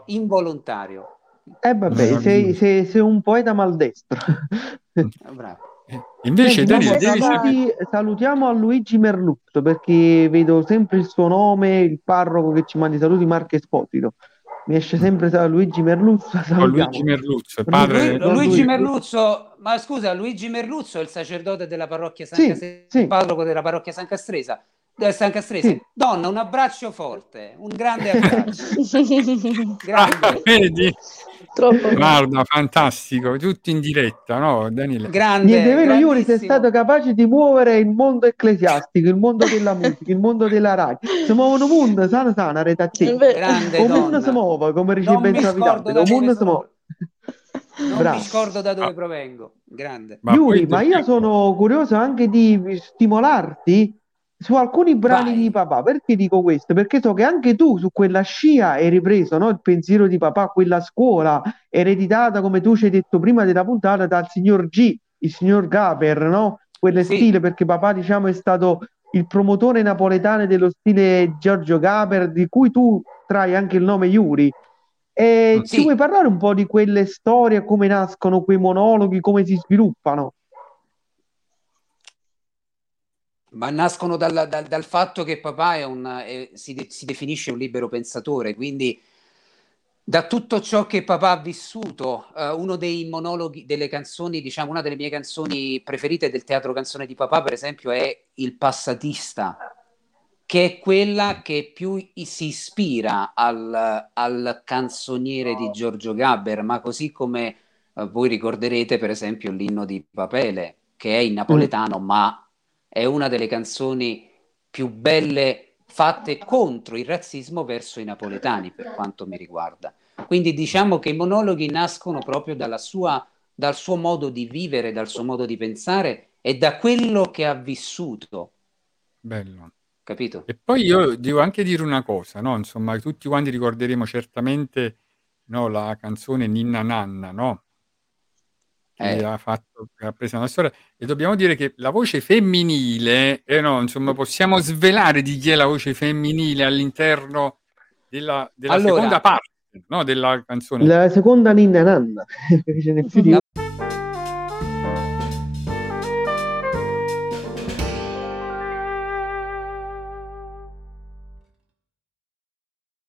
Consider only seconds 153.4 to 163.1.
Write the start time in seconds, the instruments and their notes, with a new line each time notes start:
153.56 upright bass G1, flugelhorn A4, kick, open hi-hat
153.79 grand piano G3 A#3 F4 A4, flugelhorn G4
153.90 closed hi-hat
154.13 flugelhorn F4, open hi-hat
154.25 closed hi-hat
154.48 flugelhorn A4, open hi-hat
154.61 upright bass D2, kick, open hi-hat
154.83 grand piano F#3 D4 D#4 C5
154.96 open hi-hat
155.19 snare
155.31 closed hi-hat
155.54 open hi-hat
155.67 upright bass G1, grand piano G3 A#3 F4 A4, flugelhorn A4, kick, open hi-hat
155.90 flugelhorn G4
156.02 flugelhorn A#4, closed hi-hat
156.25 grand piano G3 A#3 F4 G4, flugelhorn D5, open hi-hat
156.37 closed hi-hat
156.62 flugelhorn C5
156.72 upright bass G1, grand piano G3 A#3 F4 A4, flugelhorn A#4, kick, open hi-hat
157.08 closed hi-hat
157.31 snare, open hi-hat
157.43 grand piano G3 A#3 F4 A4
157.56 snare
157.67 upright bass F#1, snare
157.78 upright bass G1, grand piano G2 G3 A#3 F4 A4, flugelhorn G4, kick, floor tom, crash
158.15 grand piano C5
158.22 grand piano F5
158.31 grand piano A5
158.40 grand piano C6
158.50 grand piano F6
158.60 grand piano A6
158.72 grand piano C7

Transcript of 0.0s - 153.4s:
involontario. Eh vabbè, sei, sei, sei un poeta maldestro. Bravo. Invece, Senti, Daniel, devi saluti, salutiamo a Luigi Merluzzo perché vedo sempre il suo nome, il parroco che ci manda i saluti, Marco Esposito. Mi esce sempre Luigi Merluzzo. Oh, Luigi Merluzzo, padre... Lu- Luigi Merluzzo, ma scusa, Luigi Merluzzo è il sacerdote della parrocchia San sì, Castresa, sì. il parroco della parrocchia San Castresa. Del San Castrese. Sì. Donna, un abbraccio forte, un grande abbraccio. grande. Ah, vedi? Troppo. Guarda, fantastico, tutti in diretta, no, Daniele? Grande. Niente, vero, Iuri, sei stato capace di muovere il mondo ecclesiastico, il mondo della musica, il mondo della radio. Si muovono mondo, sana sana, redazione. Grande Il mondo si muove, come dice Ben Savitante, il mondo si muove. Non Bravo. mi scordo da dove provengo. Grande. Ma Yuri, ma io sono curioso anche di stimolarti su alcuni brani Vai. di papà. Perché dico questo? Perché so che anche tu su quella scia hai ripreso no? il pensiero di papà, quella scuola ereditata, come tu ci hai detto prima della puntata, dal signor G, il signor Gaper, no? Quel sì. stile, perché papà, diciamo, è stato il promotore napoletano dello stile Giorgio Gaper, di cui tu trai anche il nome Yuri. E sì. ci vuoi parlare un po' di quelle storie, come nascono quei monologhi, come si sviluppano? Ma nascono dal, dal, dal, fatto che papà è un, è, si, de, si, definisce un libero pensatore, quindi da tutto ciò che papà ha vissuto, uh, uno dei monologhi delle canzoni, diciamo una delle mie canzoni preferite del teatro canzone di papà, per esempio, è Il passatista, che è quella che più si ispira al, al canzoniere di Giorgio Gabber, ma così come uh, voi ricorderete, per esempio, l'inno di Papele, che è in napoletano, mm. ma è una delle canzoni più belle fatte contro il razzismo verso i napoletani, per quanto mi riguarda. Quindi diciamo che i monologhi nascono proprio sua, dal suo modo di vivere, dal suo modo di pensare e da quello che ha vissuto. Bello. Capito? E poi io devo anche dire una cosa, no? Insomma, tutti quanti ricorderemo certamente no, la canzone Ninna Nanna, no? Che eh. ha fatto, ha preso una storia. E dobbiamo dire che la voce femminile, eh no, insomma, possiamo svelare di chi è la voce femminile all'interno della, della allora, seconda parte no, della canzone. La seconda Ninna Nanna. la